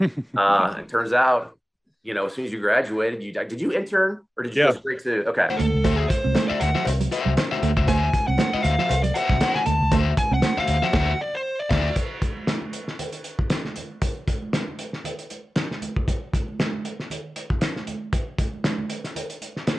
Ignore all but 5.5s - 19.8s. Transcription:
5.57 fingered electric bass D2, clean electric guitar A3, lead electric guitar A4, closed hi-hat, muted conga, high conga, low conga
5.74 fingered electric bass C#2
5.84 fingered electric bass D2, clean electric guitar A3, overdriven electric guitar F#4 C5 E5, kick, closed hi-hat, cowbell, muted conga
5.97 lead electric guitar G#4
6.08 lead electric guitar C5, muted clean electric guitar stroke, kick, closed hi-hat, high conga
6.24 fingered electric bass C2, clean electric guitar C4, high conga
6.35 clean electric guitar A3, snare, closed hi-hat, cowbell, muted conga, high conga
6.48 overdriven electric guitar F#4 C5 E5, lead electric guitar D5, muted fingered electric bass stroke, high conga
6.60 fingered electric bass D2, lead electric guitar F#5, muted clean electric guitar stroke, closed hi-hat, muted conga
6.75 clean electric guitar F3, overdriven electric guitar F#4 C5 E5, snare
6.85 fingered electric bass C2, closed hi-hat, cowbell, low conga
7.01 clean electric guitar F#3, closed hi-hat
7.12 overdriven electric guitar F#4 C5 E5, muted clean electric guitar stroke, closed hi-hat, muted conga
7.25 fingered electric bass C2, clean electric guitar F#3
7.37 snare, closed hi-hat, cowbell
7.52 overdriven electric guitar F#4 C5 E5, snare, high conga
7.63 fingered electric bass D2, clean electric guitar A3, closed hi-hat, muted conga, high conga, low conga
7.77 fingered electric bass C#2, overdriven electric guitar F#4 C5 E5, kick
7.88 fingered electric bass D2, clean electric guitar A3, overdriven electric guitar F#4 C5 E5, lead electric guitar G#5, kick, closed hi-hat, cowbell
8.13 muted clean electric guitar stroke, kick, closed hi-hat, muted conga, high conga
8.27 fingered electric bass C2, clean electric guitar C4, lead electric guitar F#5, high conga
8.38 clean electric guitar A3, snare, closed hi-hat, cowbell, high conga
8.52 overdriven electric guitar F#4 C5 E5, muted fingered electric bass stroke, high conga
8.62 fingered electric bass D2, lead electric guitar F5, muted clean electric guitar stroke, closed hi-hat, muted conga
8.79 clean electric guitar F3, overdriven electric guitar F#4 C5 E5, snare
8.89 fingered electric bass C2, closed hi-hat, cowbell, low conga
9.03 clean electric guitar F#3, lead electric guitar D5, closed hi-hat
9.14 overdriven electric guitar F#4 C5 E5, lead electric guitar F#5, muted clean electric guitar stroke, closed hi-hat
9.29 fingered electric bass C2, clean electric guitar F#3, kick, snare
9.40 overdriven electric guitar F#4 C5 F#5, snare, closed hi-hat, cowbell, muted conga
9.55 lead electric guitar G#5, snare, high conga
9.66 fingered electric bass D2, clean electric guitar A3, lead electric guitar A5, closed hi-hat, muted conga, high conga, low conga
9.81 fingered electric bass C#2
9.92 fingered electric bass D2, clean electric guitar A3, overdriven electric guitar F#4 C5 E5, kick, closed hi-hat, cowbell, muted conga
10.17 lead electric guitar G#5, muted clean electric guitar stroke, kick, closed hi-hat, muted conga, high conga
10.31 fingered electric bass C2, clean electric guitar C4, lead electric guitar F#5, high conga
10.42 clean electric guitar A3, snare, closed hi-hat, cowbell, muted conga, high conga
10.57 overdriven electric guitar F#4 C5 E5, lead electric guitar F5, muted fingered electric bass stroke, high conga, low conga
10.68 fingered electric bass D2, muted clean electric guitar stroke, closed hi-hat
10.82 clean electric guitar F3, overdriven electric guitar F#4 C5 E5, lead electric guitar F#5, snare
10.93 fingered electric bass D2, overdriven electric guitar F#4 C5 E5, kick, snare, crash
11.21 lead electric guitar D5
11.35 lead electric guitar C5
11.59 lead electric guitar D5
11.70 fingered electric bass D2, overdriven electric guitar F#4 C5 E5, kick, snare, crash
11.96 kick, closed hi-hat
12.22 kick, closed hi-hat, muted conga, high conga
12.37 high conga
12.47 snare, closed hi-hat, muted conga, high conga
12.62 high conga
12.73 closed hi-hat, muted conga
12.88 snare
12.99 closed hi-hat, muted conga, low conga
13.12 closed hi-hat
13.24 closed hi-hat
13.39 kick
13.50 snare, closed hi-hat
13.65 snare, high conga
13.76 closed hi-hat, high conga, low conga
14.02 kick, closed hi-hat
14.28 kick, closed hi-hat, high conga
14.42 high conga
14.53 snare, closed hi-hat, muted conga, high conga
14.68 high conga
14.79 closed hi-hat
14.93 snare
15.04 closed hi-hat, muted conga, low conga
15.19 closed hi-hat
15.30 closed hi-hat, muted conga
15.56 snare, closed hi-hat, muted conga
15.71 snare, high conga
15.82 closed hi-hat, muted conga, high conga, low conga
15.96 kick
16.08 kick, closed hi-hat, muted conga
16.34 kick, closed hi-hat, muted conga, high conga
16.48 high conga
16.59 snare, closed hi-hat, muted conga, high conga
16.73 high conga
16.85 closed hi-hat, muted conga
17.00 snare
17.10 closed hi-hat, muted conga, low conga
17.36 closed hi-hat, muted conga
17.50 kick
17.61 snare, closed hi-hat
17.76 snare, high conga
17.87 closed hi-hat, muted conga, high conga, low conga
18.13 kick, closed hi-hat
18.38 kick, closed hi-hat, muted conga, high conga
18.54 high conga
18.64 snare, closed hi-hat, muted conga, high conga
18.78 high conga, low conga
18.90 closed hi-hat, muted conga
19.04 snare, closed hi-hat
19.16 closed hi-hat, muted conga, low conga
19.30 closed hi-hat
19.42 closed hi-hat, muted conga
19.56 snare
19.67 snare, closed hi-hat, muted conga

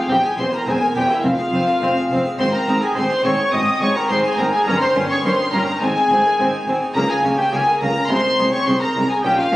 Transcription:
Already playing: violin section F5
0.09 double bass section E1, harpsichord E2, cello section E2, viola section C4, trumpet G4, violin section G5
0.23 harpsichord G4, trumpet G#4, violin section G#5
0.38 double bass section E1, harpsichord E2 C5, cello section E2, viola section C4, trumpet C5, violin section C6
0.52 harpsichord A#4, trumpet A#4, violin section A#5
0.66 double bass section E1, harpsichord E2 C5, cello section E2, viola section C4, trumpet G#4, violin section G#5
0.81 harpsichord A#4
0.95 double bass section E1, harpsichord E2 G4, cello section E2, viola section C4, trumpet G4, violin section G5
1.09 trumpet E4, harpsichord A#4, violin section E5
1.24 double bass section F1, cello section F2, harpsichord F2, viola section C4, trumpet F4, violin section F5
1.38 harpsichord G#4
1.53 double bass section F1, cello section F2, harpsichord F2 C5, viola section C4
1.67 harpsichord A#4
1.82 double bass section F1, cello section F2, harpsichord F2 C5, viola section C4
1.97 harpsichord G#4
2.11 double bass section F1, cello section F2, harpsichord F2 C4, viola section C4
2.25 harpsichord G#4
2.39 double bass section G#1, cello section G#2, harpsichord G#2, viola section C4, trumpet C5, violin section C6
2.52 harpsichord C4, trumpet A#4, violin section A#5
2.67 double bass section G#1, harpsichord G#2 G#4, cello section G#2, viola section C4
2.82 harpsichord G4, trumpet G#4, violin section G#5
2.95 double bass section G#1, harpsichord G#2 G#4, cello section G#2, viola section C4, trumpet C5, violin section C6
3.09 harpsichord D#4
3.23 double bass section G#1, harpsichord G#2 C4, cello section G#2, viola section C4, trumpet C#5, violin section C#6
3.37 harpsichord D#4
3.52 double bass section G#1, harpsichord G#2, cello section G#2, viola section C4, trumpet D#5, violin section D#6
3.66 harpsichord C4
3.81 double bass section G#1, harpsichord G#2 G#4, cello section G#2, viola section C4, trumpet C#5, violin section C#6
3.95 harpsichord G4, trumpet A#4, violin section A#5
4.09 double bass section G#1, harpsichord G#2 G#4, cello section G#2, viola section C4, trumpet C5, violin section C6
4.24 harpsichord D#4, trumpet G#4, violin section G#5
4.36 double bass section G#1, harpsichord G#2 C4, cello section G#2, viola section C4, violin section A#5
4.40 trumpet A#4
4.49 harpsichord D#4, violin section G#5
4.54 trumpet G#4, violin section G#5
4.64 double bass section G1, viola section C#4, trumpet A#4, violin section A#5
4.68 harpsichord G2, cello section G2
4.79 harpsichord C#4, trumpet C5, violin section C6
4.95 double bass section G1, harpsichord G2 A#4, cello section G2, viola section C#4
5.09 harpsichord G#4, trumpet C#5, violin section C#6
5.23 double bass section G1, cello section G2, harpsichord G2 A#4, viola section C#4, trumpet C5, violin section C6
5.40 harpsichord D#4
5.52 double bass section G1, harpsichord G2 C#4, cello section G2, viola section C#4, trumpet A#4, violin section A#5
5.68 harpsichord D#4
5.81 double bass section G#1, harpsichord G#2, cello section G#2, viola section C4, trumpet G#4, violin section G#5
5.96 harpsichord C4
6.09 double bass section G#1, cello section G#2, harpsichord G#2 C5, viola section C4
6.25 harpsichord A#4
6.38 double bass section G#1, cello section G#2, harpsichord G#2 C5, viola section C4
6.53 harpsichord D#4
6.67 double bass section G#1, cello section G#2, harpsichord G#2 C4, viola section C4
6.82 harpsichord D#4
6.93 double bass section C#2, cello section C#3, harpsichord C#3, viola section A#3, trumpet A#4, violin section A#5
7.08 harpsichord F4, trumpet G#4, violin section G#5
7.24 double bass section C#2, harpsichord C#3 C#5, cello section C#3, viola section A#3
7.37 trumpet G4, harpsichord C5, violin section G5
7.51 double bass section C#2, cello section C#3, harpsichord C#3 C#5, viola section A#3, trumpet G#4, violin section G#5
7.68 harpsichord A#4
7.79 double bass section C#2, cello section C#3, harpsichord C#3 F4, viola section A#3, trumpet A#4, violin section A#5
7.96 harpsichord A#4
8.08 double bass section C2, cello section C3, harpsichord C3, viola section G#3, trumpet C5, violin section C6
8.24 harpsichord D#4
8.38 double bass section C2, cello section C3, harpsichord C3 G#4, viola section G#3
8.51 harpsichord G4, trumpet C#5, violin section C#6
8.65 double bass section C2, cello section C3, harpsichord C3 G#4, viola section G#3, trumpet C5, violin section C6
8.79 harpsichord D#4, trumpet A#4, violin section A#5
8.95 double bass section C2, cello section C3, harpsichord C3 G#3, viola section G#3
9.08 trumpet G#4, harpsichord G#4, violin section G#5
9.21 double bass section A#1, cello section A#2, harpsichord A#2, viola section C#4, trumpet G4, violin section G5
9.37 harpsichord C#4, trumpet F4, violin section F5
9.52 double bass section A#1, viola section C#4

